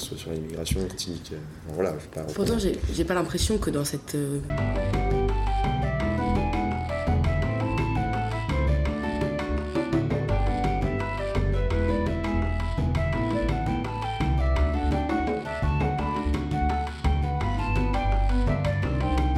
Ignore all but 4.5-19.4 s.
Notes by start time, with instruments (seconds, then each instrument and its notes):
Already playing: flute E5
4.57 upright bass G1, nylon-string guitar D3 G3 B3 G4, cuban tres D4, high bongo, high timbale, long guiro
4.74 nylon-string guitar G3 B3 G4, flute D5, high bongo, high conga, high timbale
4.84 upright bass G1
4.93 cuban tres G4, flute F#5, high bongo, high conga, high timbale, short guiro, claves
5.10 nylon-string guitar G3 B3 G4, flute G5, high conga, short guiro
5.20 upright bass G1
5.28 cuban tres A4, flute A5, muted nylon-string guitar stroke, high bongo, high conga, high timbale, long guiro
5.47 cuban tres G4, flute G5, high conga, high timbale
5.63 upright bass B1, nylon-string guitar D3 G3 B3 G4, high bongo, low bongo, high conga, high timbale, low timbale, short guiro, claves
5.82 cuban tres D5, flute E5, high bongo, high conga, short guiro
5.99 upright bass E1, nylon-string guitar B2 D3 G#3 B3 E4, high bongo, high conga, high timbale, long guiro, claves
6.17 nylon-string guitar D3 G#3 B3 E4, cuban tres B4, flute F#5, high bongo, high conga
6.27 upright bass E1
6.35 cuban tres D4, flute G#5, high bongo, high conga, high timbale, short guiro
6.53 nylon-string guitar D3 G#3 B3 E4, cuban tres G#4, flute F#5, high bongo, high timbale, short guiro, claves
6.62 upright bass E1
6.71 muted nylon-string guitar stroke, high bongo, high conga, long guiro
6.89 cuban tres D4, flute E5, high conga, high timbale
7.06 upright bass E1, nylon-string guitar D3 G#3 B3 E4, cuban tres G#4, flute F#5, high bongo, low bongo, high conga, low timbale, short guiro
7.24 flute E5, high bongo, high conga, high timbale, short guiro, claves
7.42 upright bass A1, nylon-string guitar E3 A3 C4 E4, cuban tres C4, high bongo, high timbale, long guiro
7.60 nylon-string guitar A3 C4 E4, flute A5, high bongo, high conga, high timbale
7.69 upright bass A1
7.78 cuban tres E4, high bongo, high conga, high timbale, short guiro, claves
7.95 nylon-string guitar A3 C4 E4, flute F#5, high bongo, high conga, short guiro
8.05 upright bass A1
8.13 cuban tres A4, muted nylon-string guitar stroke, high bongo, high conga, high timbale, long guiro
8.31 cuban tres E4, flute E5, high conga, high timbale
8.49 upright bass C#2, nylon-string guitar E3 A3 C4 E4, flute C5, high bongo, low bongo, high conga, high timbale, short guiro, claves
8.67 cuban tres D5, flute D5, high bongo, high conga, short guiro
8.85 upright bass D2, nylon-string guitar D3 A3 D4 F#4, high bongo, high timbale, long guiro, claves
9.03 nylon-string guitar A3 D4 F#4, cuban tres A4, high bongo, high conga
9.12 upright bass D2
9.21 cuban tres D4, high bongo, high conga, high timbale, short guiro
9.38 nylon-string guitar A3 D4 F#4, cuban tres F#4, high bongo, high timbale, short guiro, claves
9.48 upright bass D2
9.57 muted nylon-string guitar stroke, high bongo, high conga, long guiro
9.75 cuban tres D4, high bongo, high conga, high timbale
9.92 upright bass A1, nylon-string guitar D3 A3 D4 F#4, cuban tres F#4, flute E5, high bongo, high conga, high timbale, short guiro
10.10 flute D5, low bongo, high conga, low timbale, short guiro, claves
10.28 upright bass G1, nylon-string guitar B2 D3 G3 B3 G4, cuban tres D4, flute G5, high bongo, high timbale, long guiro
10.46 nylon-string guitar D3 G3 B3 G4, flute F#5, high bongo, high conga, high timbale
10.55 upright bass G1
10.64 cuban tres G4, high bongo, high conga, high timbale, short guiro, claves
10.81 nylon-string guitar D3 G3 B3 G4, flute E5, high bongo, high conga, short guiro
10.90 upright bass G1
10.99 cuban tres B4, muted nylon-string guitar stroke, high bongo, high conga, high timbale, long guiro
11.18 cuban tres G4, flute D5, high conga, high timbale
11.34 upright bass F#1, nylon-string guitar D3 G3 B3 G4, flute D5, high bongo, low bongo, high conga, high timbale, low timbale, short guiro, claves
11.52 flute B4, cuban tres E5, high bongo, short guiro
11.70 upright bass E1, nylon-string guitar B2 E3 G#3 B3 E4, flute B4, high bongo, high conga, high timbale, long guiro, claves
11.88 nylon-string guitar E3 G#3 B3 E4, cuban tres B4, flute D5, high bongo, high conga
11.97 upright bass E1
12.06 cuban tres E4, flute E5, high bongo, high conga, high timbale, short guiro
12.24 nylon-string guitar E3 G#3 B3 E4, cuban tres G#4, high bongo, high timbale, short guiro, claves
12.33 upright bass E1
12.42 muted nylon-string guitar stroke, high bongo, high conga, long guiro
12.59 cuban tres E4, high conga, high timbale
12.77 upright bass E1, nylon-string guitar E3 G#3 B3 E4, cuban tres G#4, high bongo, low bongo, high conga, short guiro
12.95 flute E5, high bongo, high conga, high timbale, short guiro, claves
13.13 upright bass A1, nylon-string guitar C3 E3 A3 B3 E4, cuban tres E4, high bongo, high conga, high timbale, long guiro
13.30 nylon-string guitar E3 A3 B3 E4, flute D5, high bongo, high conga, high timbale
13.40 upright bass A1
13.49 cuban tres A4, flute F#5, high bongo, high conga, high timbale, short guiro, claves
13.66 nylon-string guitar E3 A3 B3 E4, flute G5, high bongo, high conga, short guiro
13.76 upright bass A1
13.84 cuban tres B4, flute A5, muted nylon-string guitar stroke, high bongo, high conga, high timbale, long guiro
14.02 cuban tres A4, flute G5, high conga, high timbale
14.20 upright bass C2, nylon-string guitar E3 A3 B3 E4, high bongo, low bongo, high conga, high timbale, short guiro, claves
14.38 cuban tres D5, flute E5, high bongo, short guiro
14.55 upright bass D2, nylon-string guitar D3 A3 D4 F#4, high bongo, high conga, high timbale, long guiro, claves
14.73 nylon-string guitar A3 D4 F#4, cuban tres A4, flute F#5, high bongo, high conga
14.82 upright bass D2
14.91 cuban tres D4, flute G5, high bongo, high conga, high timbale, short guiro
15.09 nylon-string guitar A3 D4 F#4, cuban tres F#4, flute F#5, high timbale, short guiro, claves
15.18 upright bass D2
15.26 muted nylon-string guitar stroke, high conga, low timbale, long guiro
15.45 cuban tres D4, flute E5, high conga
15.62 upright bass D2, nylon-string guitar D3 A3 D4 F#4, cuban tres F#4, flute A5, high conga, short guiro
15.80 flute F#5, low bongo, high conga, low timbale, short guiro, claves
15.98 upright bass D2, nylon-string guitar D3 A3 D4 F#4, cuban tres D4, flute B5, high bongo, high timbale, long guiro
16.15 nylon-string guitar A3 D4 F#4, high bongo, high conga, high timbale
16.24 upright bass D2
16.33 cuban tres F#4, high bongo, high conga, high timbale, short guiro, claves
16.51 nylon-string guitar A3 D4 F#4, flute F#5, high bongo, high conga, short guiro
16.61 upright bass D2
16.69 cuban tres A4, muted nylon-string guitar stroke, high bongo, high conga, high timbale, long guiro
16.87 cuban tres F#4, high conga, high timbale
17.04 upright bass D2, nylon-string guitar D3 A3 D4 F#4, flute G5, high bongo, low bongo, high conga, high timbale, low timbale, short guiro, claves
17.22 cuban tres B4, flute F#5, high bongo, high conga, short guiro
17.40 upright bass G1, nylon-string guitar G3 B3 F4, flute B5, high bongo, high timbale, long guiro, claves
17.57 nylon-string guitar B3 F4, cuban tres F4, flute A5, high bongo, high conga
17.67 upright bass G1
17.75 cuban tres B3, high bongo, high conga, high timbale, short guiro
17.93 nylon-string guitar B3 F4, cuban tres D4, flute G5, high bongo, high timbale, short guiro, claves
18.03 upright bass G1
18.11 muted nylon-string guitar stroke, high bongo, high conga, long guiro
18.29 cuban tres B3, high conga, high timbale
18.46 upright bass G2, nylon-string guitar G3 B3 F4, cuban tres D4, flute E5, high bongo, low bongo, high conga, low timbale, short guiro
18.65 flute D5, high bongo, high conga, high timbale, short guiro, claves
18.82 upright bass C2, nylon-string guitar C3 D#3 G3 D4 G4, cuban tres C4, high bongo, high conga, high timbale, long guiro
19.00 nylon-string guitar D#3 G3 D4 G4, flute G5, high bongo, high conga, high timbale
19.09 upright bass C2
19.17 high bongo, high conga, high timbale, short guiro, claves